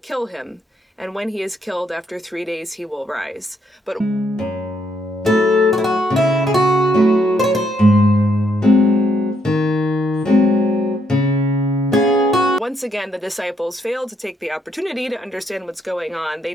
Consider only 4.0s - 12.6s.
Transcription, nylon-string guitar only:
4.00 4.35 C#3 medium
4.00 4.37 G#3 soft
4.39 5.22 F#2 soft
5.25 5.93 F#3 soft
5.25 5.94 A3 soft
5.25 5.93 E4 soft
6.10 6.92 C#3 medium
6.94 7.61 F#3 soft
6.94 7.61 A3 soft
6.94 7.62 E4 soft
7.79 8.59 G#2 medium
8.62 9.28 F#3 soft
8.62 9.28 G#3 soft
8.62 9.28 C4 soft
9.45 10.25 D#3 medium
10.25 10.92 F#3 medium
10.25 10.93 G#3 soft
10.25 10.93 C4 medium
11.10 11.89 C#3 medium
11.92 12.57 B3 soft
11.92 12.57 C#4 soft
11.92 12.57 F5 soft

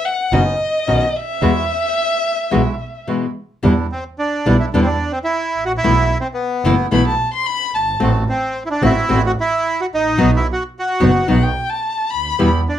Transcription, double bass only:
0.32 0.55 F#1 medium
0.88 1.11 B1 medium
1.41 1.65 E2 medium
2.53 2.76 B1 medium
3.64 3.87 E2 loud
4.46 4.69 B1 medium
4.74 4.97 E2 medium
5.56 5.82 A1 medium
5.83 6.06 B1 loud
6.64 6.88 F#1 medium
6.92 7.15 B1 medium
7.74 7.99 G1 medium
8.00 8.23 A1 loud
8.82 9.05 A1 loud
9.11 9.33 A1 medium
9.92 10.19 A1 medium
10.19 10.42 B1 loud
11.02 11.25 F#1 loud
11.29 11.52 B1 loud
12.12 12.38 D2 medium
12.39 12.62 E2 loud

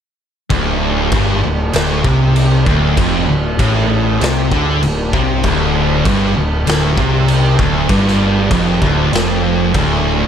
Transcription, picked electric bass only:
0.50 1.08 D1 loud
1.12 1.41 G1 medium
1.44 1.72 D1 medium
1.74 2.03 D1 medium
2.05 2.62 C2 loud
2.67 2.95 D1 medium
2.98 3.26 F1 loud
3.28 3.57 D1 medium
3.59 4.17 A1 medium
4.21 4.49 C2 loud
4.52 4.80 D2 loud
4.82 5.11 D1 medium
5.14 5.42 C2 medium
5.44 6.01 D1 loud
6.05 6.34 G1 loud
6.36 6.65 D1 medium
6.66 6.95 D1 loud
6.97 7.55 C2 loud
7.59 7.88 D1 loud
7.90 8.47 G1 loud
8.51 8.80 F1 loud
8.82 9.11 D1 loud
9.12 9.70 F1 loud
9.74 10.28 D1 loud

